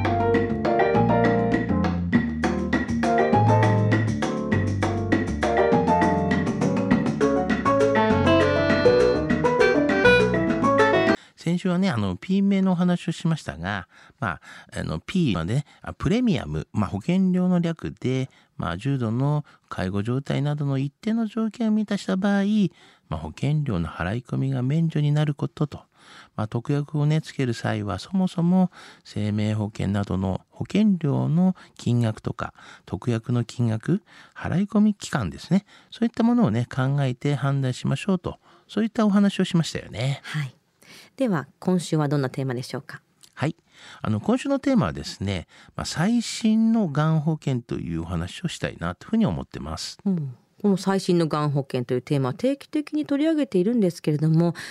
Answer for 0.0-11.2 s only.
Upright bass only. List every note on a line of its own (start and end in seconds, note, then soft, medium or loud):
0.00 0.44 G1 medium
0.49 0.91 D2 medium
0.95 1.64 A#1 loud
1.69 2.10 F2 medium
2.13 2.83 D#2 medium
2.88 3.30 D#2 medium
3.33 4.02 A1 loud
4.07 4.49 D2 loud
4.52 5.21 G1 medium
5.27 5.69 D2 medium
5.72 6.41 F2 loud
6.46 6.88 A1 medium
6.90 7.60 D2 loud
7.65 8.07 A1 medium
8.10 8.79 F#1 medium
8.85 9.13 B1 loud
9.14 9.28 D2 medium
9.29 9.98 E2 medium
10.04 10.45 B1 loud
10.48 11.15 A1 medium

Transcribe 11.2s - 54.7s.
先週はね、あの、P 名のお話をしましたが、まあ、あの、P はね、プレミアム、まあ、保険料の略で、まあ、重度の介護状態などの一定の条件を満たした場合、まあ、保険料の払い込みが免除になることと、まあ、特約をね、つける際は、そもそも生命保険などの保険料の金額とか、特約の金額、払い込み期間ですね。そういったものをね、考えて判断しましょうと、そういったお話をしましたよね。はい。では、今週はどんなテーマでしょうか？はい。あの、今週のテーマはですね、まあ、最新のがん保険というお話をしたいなというふうに思ってます。うん、この最新のがん保険というテーマは定期的に取り上げているんですけれども